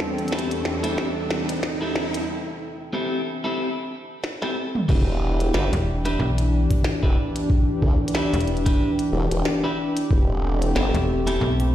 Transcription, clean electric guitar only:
0.32 0.50 C4 medium
0.32 0.50 E4 medium
0.32 0.50 G4 medium
0.32 0.50 A4 medium
0.83 1.07 C4 medium
0.83 1.07 E4 medium
0.83 1.07 G4 medium
0.83 1.07 A4 loud
1.81 1.94 C4 medium
1.81 1.94 E4 medium
1.81 1.95 G4 medium
1.81 1.95 A4 medium
2.93 3.19 C4 medium
2.93 3.19 E4 medium
2.93 3.19 G4 medium
2.93 3.19 A4 medium
3.44 3.68 C4 medium
3.44 3.68 E4 medium
3.44 3.68 G4 medium
3.44 3.68 A4 medium
4.42 4.55 C4 medium
4.42 4.55 E4 medium
4.42 4.55 G4 medium
4.42 4.55 A4 medium
4.89 5.49 D4 loud
4.89 5.49 E4 medium
4.89 5.49 G4 medium
4.89 5.49 B4 loud
5.54 5.72 D4 medium
5.54 5.72 E4 medium
5.54 5.72 G4 medium
5.54 5.72 B4 medium
6.05 6.29 D4 medium
6.05 6.29 E4 medium
6.05 6.29 G4 medium
6.05 6.29 B4 loud
7.03 7.16 D4 medium
7.03 7.16 E4 medium
7.03 7.16 G4 medium
7.03 7.16 B4 medium
8.14 8.40 D4 medium
8.14 8.40 E4 medium
8.14 8.40 G4 medium
8.14 8.40 B4 medium
8.66 8.89 D4 medium
8.66 8.89 E4 medium
8.66 8.89 G4 medium
8.66 8.89 B4 medium
9.64 9.77 D4 medium
9.64 9.77 E4 medium
9.64 9.77 G4 medium
9.64 9.77 B4 medium
10.75 10.93 C4 medium
10.75 10.93 E4 medium
10.75 10.93 G4 medium
10.75 10.93 A4 medium
11.27 11.50 C4 medium
11.27 11.50 E4 medium
11.27 11.50 G4 medium
11.27 11.50 A4 loud

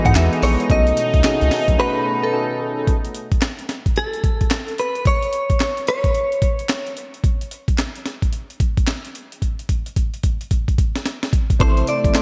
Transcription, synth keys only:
0.00 0.15 B3 medium
0.00 0.15 D#4 medium
0.00 0.16 F#4 medium
0.00 0.16 G#4 medium
0.00 0.70 A4 medium
0.00 0.16 B4 loud
0.15 0.66 B3 medium
0.15 0.66 D#4 medium
0.15 0.67 F#4 medium
0.15 0.67 G#4 medium
0.69 1.20 C#4 medium
0.69 1.21 D#4 medium
0.69 1.21 F#4 medium
0.69 1.21 A4 medium
1.24 1.75 C#4 medium
1.24 1.75 D#4 medium
1.24 1.75 F#4 medium
1.24 1.76 G#4 loud
1.78 2.30 C#4 medium
1.78 2.30 D#4 medium
1.78 2.30 F#4 medium
1.78 2.30 B4 loud
2.32 2.84 C#4 medium
2.32 2.84 D#4 medium
2.32 2.84 F#4 medium
2.32 2.85 A4 medium
11.59 12.11 C4 medium
11.59 12.11 E4 medium
11.59 12.12 A4 medium
11.59 12.12 C5 medium
12.14 12.22 C4 medium
12.14 12.22 E4 medium
12.14 12.22 A4 medium
12.14 12.22 C5 medium

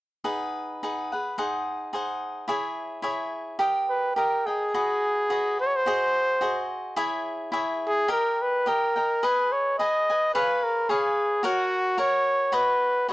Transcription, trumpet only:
3.90 4.15 B4 medium
4.16 4.47 A#4 medium
4.46 5.60 G#4 medium
5.60 5.68 C5 medium
5.67 5.77 C#5 medium
5.76 6.73 C5 medium
7.87 8.10 G#4 medium
8.12 8.44 A#4 medium
8.42 8.70 B4 medium
8.68 9.26 A#4 medium
9.25 9.54 B4 medium
9.52 9.78 C#5 medium
9.79 10.31 D#5 medium
10.34 10.65 B4 medium
10.63 10.91 A#4 medium
10.90 11.45 G#4 medium
11.46 11.96 F#4 medium
12.00 12.56 C#5 medium
12.54 13.10 B4 medium

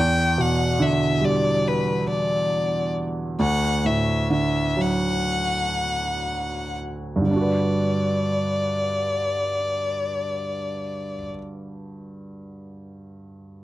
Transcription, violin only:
0.00 0.42 G5 medium
0.40 0.84 F#5 medium
0.82 1.27 E5 medium
1.25 1.69 D5 medium
1.68 2.09 B4 medium
2.10 2.91 D5 medium
3.41 3.87 F#5 medium
3.86 4.31 E5 medium
4.34 4.82 E5 medium
4.81 6.78 F#5 medium
7.31 11.28 D5 medium

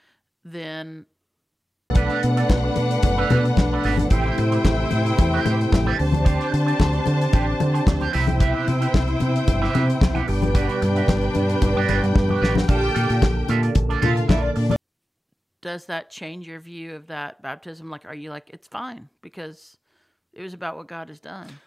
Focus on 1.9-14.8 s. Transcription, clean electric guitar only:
1.95 2.20 D4 medium
1.95 2.21 A4 medium
1.95 2.21 B4 medium
2.23 muted clean electric guitar stroke soft
2.36 2.48 D4 medium
2.36 2.48 A4 medium
2.36 2.50 D5 medium
2.49 muted clean electric guitar stroke soft
2.64 muted clean electric guitar stroke soft
3.03 muted clean electric guitar stroke soft
3.17 3.29 D4 medium
3.17 3.30 A4 medium
3.17 3.30 B4 medium
3.30 3.47 D4 medium
3.30 3.44 A4 medium
3.30 3.43 B4 medium
3.45 muted clean electric guitar stroke soft
3.58 muted clean electric guitar stroke soft
3.72 3.83 D4 soft
3.72 3.84 A4 soft
3.72 3.85 B4 medium
3.84 4.05 D4 medium
3.84 3.98 A4 medium
3.84 3.97 B4 medium
3.99 muted clean electric guitar stroke soft
4.11 4.36 E4 medium
4.11 4.36 G4 medium
4.11 4.36 C5 medium
4.39 muted clean electric guitar stroke soft
4.52 4.63 E4 soft
4.52 4.64 G4 medium
4.52 4.65 C5 medium
4.79 muted clean electric guitar stroke soft
5.06 muted clean electric guitar stroke soft
5.18 muted clean electric guitar stroke soft
5.32 5.44 E4 medium
5.32 5.44 G4 medium
5.32 5.45 C5 medium
5.45 5.62 E4 medium
5.45 5.59 G4 medium
5.45 5.58 C5 medium
5.59 muted clean electric guitar stroke soft
5.72 muted clean electric guitar stroke soft
5.86 5.98 E4 medium
5.86 5.98 G4 medium
5.86 5.99 D5 medium
5.98 muted clean electric guitar stroke soft
6.12 muted clean electric guitar stroke soft
6.24 6.50 D4 medium
6.24 6.50 G4 medium
6.24 6.50 C5 medium
6.51 muted clean electric guitar stroke soft
6.66 6.78 D4 medium
6.66 6.78 G4 medium
6.66 6.79 D5 medium
6.79 muted clean electric guitar stroke soft
6.93 muted clean electric guitar stroke soft
7.20 muted clean electric guitar stroke soft
7.33 7.54 D4 medium
7.33 7.46 G4 medium
7.33 7.46 C5 medium
7.47 muted clean electric guitar stroke soft
7.60 muted clean electric guitar stroke soft
7.73 7.85 D4 soft
7.73 7.86 G4 medium
7.73 7.86 C5 medium
7.87 muted clean electric guitar stroke soft
8.00 8.17 D4 medium
8.00 8.12 G4 medium
8.00 8.13 C5 medium
8.13 8.34 G4 medium
8.13 8.27 B4 medium
8.13 8.26 E5 medium
8.28 muted clean electric guitar stroke soft
8.40 8.65 G4 medium
8.40 8.65 B4 medium
8.40 8.66 E5 medium
8.67 muted clean electric guitar stroke soft
8.81 8.92 G4 medium
8.81 8.93 B4 medium
8.81 8.93 E5 medium
8.93 muted clean electric guitar stroke soft
9.08 muted clean electric guitar stroke soft
9.34 muted clean electric guitar stroke soft
9.47 muted clean electric guitar stroke soft
9.61 9.72 G4 medium
9.61 9.73 B4 medium
9.61 9.73 E5 medium
9.73 9.90 G4 medium
9.73 9.88 B4 medium
9.73 9.87 E5 medium
9.88 muted clean electric guitar stroke soft
10.00 muted clean electric guitar stroke soft
10.14 10.27 G4 medium
10.14 10.27 B4 medium
10.14 10.28 F#5 medium
10.28 muted clean electric guitar stroke soft
10.42 muted clean electric guitar stroke soft
10.54 10.79 F#4 medium
10.54 10.80 B4 medium
10.54 10.80 D5 medium
10.81 muted clean electric guitar stroke soft
10.96 11.07 F#4 medium
10.96 11.08 B4 medium
10.96 11.09 E5 medium
11.23 muted clean electric guitar stroke soft
11.50 muted clean electric guitar stroke soft
11.62 muted clean electric guitar stroke soft
11.76 11.87 F#4 medium
11.76 11.88 B4 medium
11.76 11.88 D5 medium
11.88 12.05 F#4 medium
11.88 12.02 B4 medium
11.88 12.01 D5 medium
12.02 muted clean electric guitar stroke soft
12.15 muted clean electric guitar stroke soft
12.29 12.40 F#4 soft
12.29 12.41 B4 soft
12.29 12.42 D5 medium
12.41 12.63 F#4 medium
12.41 12.56 B4 medium
12.41 12.54 D5 medium
12.56 muted clean electric guitar stroke soft
12.68 12.89 F4 medium
12.68 12.90 A4 medium
12.68 12.90 D5 medium
12.94 13.09 F4 medium
12.94 13.09 A4 medium
12.94 13.08 D5 medium
13.09 13.20 F4 soft
13.09 13.21 A4 medium
13.09 13.21 D5 medium
13.36 muted clean electric guitar stroke soft
13.48 13.63 F4 medium
13.48 13.62 A4 medium
13.48 13.62 E5 medium
13.63 13.74 F4 soft
13.63 13.75 A4 soft
13.63 13.75 D5 medium
13.89 14.00 F4 medium
13.89 14.01 A4 medium
13.89 14.02 D5 medium
14.02 14.19 F4 medium
14.02 14.16 A4 medium
14.02 14.16 E5 medium
14.16 muted clean electric guitar stroke soft
14.28 14.50 F4 medium
14.28 14.43 A4 medium
14.28 14.42 D5 medium
14.43 muted clean electric guitar stroke soft
14.56 muted clean electric guitar stroke soft
14.70 14.76 F4 soft
14.70 14.76 A4 medium
14.70 14.76 D5 medium

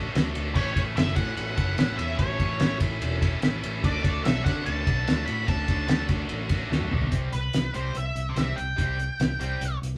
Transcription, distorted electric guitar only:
0.00 0.14 D3 medium
0.00 0.12 A3 medium
0.00 0.13 D4 medium
0.00 0.14 F#4 medium
0.00 0.15 A4 medium
0.12 0.55 A3 medium
0.12 0.36 D4 medium
0.12 0.35 F#4 medium
0.12 0.33 A4 medium
0.34 0.55 D4 medium
0.34 0.55 F#4 medium
0.34 0.56 A4 medium
0.54 0.94 A2 medium
0.54 0.94 E3 medium
0.54 0.76 A3 medium
0.54 0.76 C#4 medium
0.54 0.75 E4 medium
0.54 0.73 A4 loud
0.74 0.95 A3 medium
0.74 0.96 C#4 medium
0.74 0.96 E4 medium
0.74 0.96 A4 medium
0.94 1.77 A2 medium
0.94 1.78 E3 medium
0.94 1.58 A3 medium
0.94 1.56 C#4 medium
0.94 1.56 E4 loud
0.94 1.55 A4 medium
1.56 1.76 A3 medium
1.56 1.76 C#4 medium
1.56 1.77 E4 medium
1.56 1.78 A4 medium
1.76 2.00 A3 medium
1.76 1.99 C#4 medium
1.76 1.98 E4 medium
1.76 1.97 A4 medium
1.98 2.19 A3 medium
1.98 2.20 C#4 medium
1.98 2.20 E4 medium
1.98 2.21 A4 medium
2.19 2.58 A2 medium
2.19 2.59 E3 medium
2.19 2.43 A3 medium
2.19 2.40 C#4 loud
2.19 2.40 E4 loud
2.19 2.39 A4 loud
2.39 2.60 A3 medium
2.39 2.60 C#4 medium
2.39 2.61 E4 medium
2.39 2.63 A4 medium
2.59 3.42 A2 medium
2.59 3.42 E3 medium
2.59 3.23 A3 medium
2.59 3.22 C#4 loud
2.59 3.21 E4 loud
2.59 3.21 A4 loud
3.21 3.41 A3 medium
3.21 3.42 C#4 medium
3.21 3.43 E4 medium
3.21 3.44 A4 medium
3.42 3.66 A3 medium
3.42 3.64 C#4 medium
3.42 3.63 E4 medium
3.42 3.62 A4 medium
3.62 3.83 A3 medium
3.62 3.83 C#4 medium
3.62 3.83 E4 medium
3.62 3.85 A4 medium
3.83 4.24 D3 medium
3.83 4.24 A3 medium
3.83 4.07 D4 medium
3.83 4.05 F#4 loud
3.83 4.03 A4 loud
4.03 4.25 D4 medium
4.03 4.26 F#4 medium
4.03 4.26 A4 medium
4.24 5.06 D3 medium
4.24 5.04 A3 medium
4.24 4.87 D4 medium
4.24 4.86 F#4 loud
4.24 4.84 A4 loud
4.86 5.05 D4 medium
4.86 5.07 F#4 medium
4.86 5.07 A4 medium
5.06 5.46 A3 medium
5.06 5.28 D4 medium
5.06 5.27 F#4 medium
5.06 5.25 A4 medium
5.26 5.47 D4 medium
5.26 5.48 F#4 medium
5.26 5.48 A4 medium
5.46 5.85 D3 medium
5.46 5.86 A3 medium
5.46 5.69 D4 loud
5.46 5.67 F#4 medium
5.46 5.66 A4 medium
5.67 5.87 D4 medium
5.67 5.88 F#4 medium
5.67 5.89 A4 medium
5.87 6.70 D3 medium
5.87 6.68 A3 loud
5.87 6.51 D4 medium
5.87 6.50 F#4 loud
5.87 6.48 A4 loud
6.49 6.69 D4 medium
6.49 6.71 F#4 medium
6.49 6.71 A4 medium
6.70 7.11 A3 medium
6.70 6.92 D4 medium
6.70 6.90 F#4 medium
6.70 6.89 A4 medium
6.90 7.11 D4 medium
6.90 7.11 F#4 medium
6.90 7.10 A4 medium
7.11 7.28 C3 medium
7.11 7.29 G3 medium
7.11 7.29 C4 medium
7.74 7.91 C3 medium
7.74 7.91 G3 medium
7.74 7.91 C4 medium
8.36 8.53 C3 medium
8.36 8.53 G3 medium
8.36 8.53 C4 medium
8.77 8.94 C3 medium
8.77 8.95 G3 medium
8.77 8.95 C4 medium
9.40 9.57 C3 medium
9.40 9.57 G3 medium
9.40 9.57 C4 loud

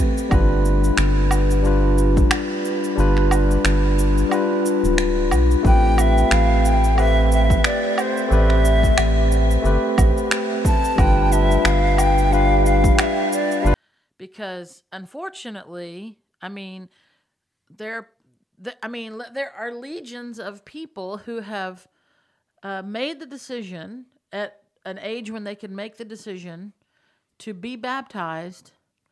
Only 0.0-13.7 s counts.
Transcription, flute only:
5.66 6.02 G5 loud
6.00 6.34 E5 medium
6.33 6.68 F5 medium
6.67 6.99 G5 loud
6.99 7.30 E5 loud
7.33 7.68 E5 loud
7.66 8.02 D5 medium
8.00 8.35 C5 medium
8.33 9.66 E5 loud
10.67 11.01 A5 loud
10.99 11.34 G5 loud
11.32 11.67 E5 medium
11.66 12.00 F5 loud
11.99 12.34 G5 loud
12.32 12.65 F5 loud
12.66 13.01 F5 medium
12.99 13.32 E5 medium
13.33 13.68 D5 medium
13.66 13.74 F5 medium

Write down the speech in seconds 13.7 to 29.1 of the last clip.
Because unfortunately, I mean, there, th- I mean, there are legions of people who have uh, made the decision at an age when they can make the decision to be baptized